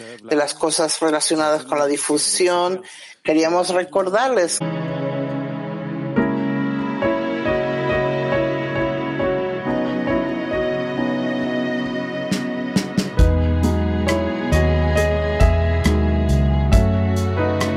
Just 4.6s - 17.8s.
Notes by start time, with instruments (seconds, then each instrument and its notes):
Already playing: string section C#3 E3 G#3 C#4, grand piano E3 C#4 D#4 E4 G#4 B4 C#5 E5
6.16 string section F#3 A#3 E4, grand piano G#3 A#3 C#4 E4 A#4
7.02 grand piano E4 C#5
7.45 grand piano F#4 D#5
7.89 grand piano F#4 D#5
8.32 grand piano E4 C#5
8.75 grand piano E4 C#5
9.19 grand piano F#4 C#5
9.66 grand piano B3 C#4 D#4, string section B3 D#5
10.07 grand piano E4 C#5
10.51 grand piano F#4 D#5
10.97 grand piano B3 C#4 D#4
12.31 snare
12.76 snare
12.98 snare
13.17 fingered electric bass E2, string section B2 G#3 G#4, grand piano D#4 B4, kick, closed hi-hat
13.63 grand piano F#3 G#3 D#4, closed hi-hat
14.07 grand piano E4 C#5, cross-stick, closed hi-hat
14.52 fingered electric bass D#2, grand piano F#4 D#5, closed hi-hat
14.96 grand piano G#4 D#5, closed hi-hat
15.40 fingered electric bass E2, grand piano G#4 E5, kick, closed hi-hat
15.84 fingered electric bass D#2, grand piano D#3 F#3 G#3, cross-stick, closed hi-hat
16.29 fingered electric bass C#2, closed hi-hat
16.72 fingered electric bass F#2, string section C#3 F#3 A3 F#4, grand piano F#3 A3 C#4 A4 E5, kick, closed hi-hat
17.16 closed hi-hat
17.37 grand piano D#4 B4
17.60 cross-stick, closed hi-hat